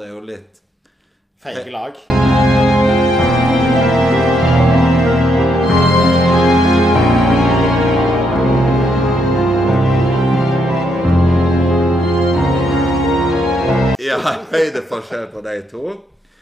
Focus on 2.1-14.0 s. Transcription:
Already playing: C2 F2 C3 G#3 C4 F4 G#4 C5 G#5
2.22 C4 F4
2.39 C4
2.56 G#3 G#4
2.69 C4
2.85 F4 G5
3.02 C4
3.17 E1 E2 A#3 C4
3.32 C4
3.46 E4
3.50 C4
3.62 G4
3.78 A#3 C4 E4 A#4 E5
3.92 C4
4.07 A#3
4.11 G4
4.22 C4
4.38 E2 E4 F5
4.42 E1 E2
4.54 G4 C#5
4.71 C4 E4 E5
4.87 C4
5.04 A#3 A#4
5.19 C4
5.35 E4 G4
5.52 G4
5.66 F1 F2 G#3 C4 C5 C6
5.83 C4
5.99 F4
6.04 C4
6.15 G#4
6.28 F4 G#5
6.32 G#3 C4 G#4
6.47 C4
6.62 G#3 F4
6.77 C4
6.93 A#1 A#2 G3 A#3 C#4 A#4 G5
7.12 A#3
7.28 C#4
7.35 G#5
7.43 G4
7.51 A#5
7.59 C#4 D#4 A#4
7.64 C6
7.72 A#5
7.77 A#3 G#5
7.90 G5
7.95 G3 G4 F5
8.09 D#5
8.13 A#3
8.21 C#5
8.29 C2 C3 F3 G#3 C4 F4 G#4 C5
8.46 C4
8.65 C4 F4
8.82 C4
8.99 G2 G#3
9.04 G#4
9.16 C4
9.34 F4
9.50 C4
9.66 C2 C3 G3 E4 G4 C#5
9.83 C4 E5
9.99 G3 C4 E4 F5
10.17 C4 G5
10.33 E3 G3 G4 F5
10.50 C4 C#5
10.68 E4 E5
10.87 C4 C#5
11.02 F1 F2 F3 G#3 F4 G#4 C5
11.19 C4
11.36 C4 F4
11.53 C4
11.68 G#3 G#4
11.87 C4
12.03 F4 C6
12.20 C4
12.33 C#2 C#3 A#3 C#4 F4 A#4 A#5
12.54 C#4
12.71 C#4 F4
12.88 C#4
13.02 A#3 A#4
13.19 C#4
13.33 F4 G#5
13.50 C#4
13.65 C2 C3 G3 C4 G4 C5 E5
13.83 C4

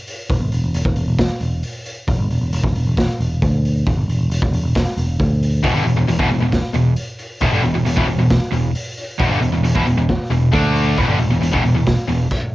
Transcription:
0.07 open hi-hat
0.30 E1, kick, open hi-hat
0.42 G1
0.52 E1, open hi-hat
0.64 E1
0.75 E1, open hi-hat
0.85 E1, kick
0.96 E1, open hi-hat
1.08 E1
1.19 kick, snare, open hi-hat
1.41 E1, open hi-hat
1.63 open hi-hat
1.86 open hi-hat
2.08 E1, kick, open hi-hat
2.19 G1
2.31 E1, open hi-hat
2.41 E1
2.53 E1, open hi-hat
2.63 E1, kick
2.76 E1, open hi-hat
2.87 E1
2.97 kick, snare, open hi-hat
3.20 E1, open hi-hat
3.42 D2, kick, open hi-hat
3.65 open hi-hat
3.86 E1, kick, open hi-hat
3.97 G1
4.08 E1, open hi-hat
4.19 E1
4.30 E1, open hi-hat
4.42 E1, kick
4.53 E1, open hi-hat
4.63 E1
4.75 kick, snare, open hi-hat
4.97 E1, open hi-hat
5.20 D2, kick, open hi-hat
5.43 open hi-hat
5.63 E1 E2 B2, kick, open hi-hat
5.74 G1 G2 D3
5.85 E1 E2 B2, open hi-hat
5.96 E1 E2 B2
6.07 E1 E2 B2, open hi-hat
6.19 E1 E2 B2, kick
6.29 E1 E2 B2, open hi-hat
6.40 E1 E2 B2
6.52 kick, snare, open hi-hat
6.73 E1 E2 B2, open hi-hat
6.96 open hi-hat
7.19 open hi-hat
7.41 E1 E2 B2, kick, open hi-hat
7.52 G1 G2 D3
7.62 E1 E2 B2, open hi-hat
7.74 E1 E2 B2
7.85 E1 E2 B2, open hi-hat
7.97 E1 E2 B2, kick
8.07 E1 E2 B2, open hi-hat
8.18 E1 E2 B2
8.30 kick, snare, open hi-hat
8.52 E1 E2 B2, open hi-hat
8.75 open hi-hat
8.97 open hi-hat
9.19 E1 E2 B2, kick, open hi-hat
9.29 G1 G2 D3
9.41 E1 E2 B2, open hi-hat
9.51 E1 E2 B2
9.63 E1 E2 B2, open hi-hat
9.75 E1 E2 B2, kick
9.85 E1 E2 B2, open hi-hat
9.97 E1 E2 B2
10.09 kick, snare, open hi-hat
10.30 E1 E2 B2, open hi-hat
10.52 D2 D3 A3 D4, kick, open hi-hat
10.76 open hi-hat
10.97 E1 E2 B2, kick, open hi-hat
11.08 G1 G2 D3
11.19 E1 E2 B2, open hi-hat
11.30 E1 E2 B2
11.41 E1 E2 B2, open hi-hat
11.52 E1 E2 B2, kick
11.64 E1 E2 B2, open hi-hat
11.75 E1 E2 B2
11.87 kick, snare, open hi-hat
12.08 E1 E2 B2, open hi-hat
12.31 kick, crash

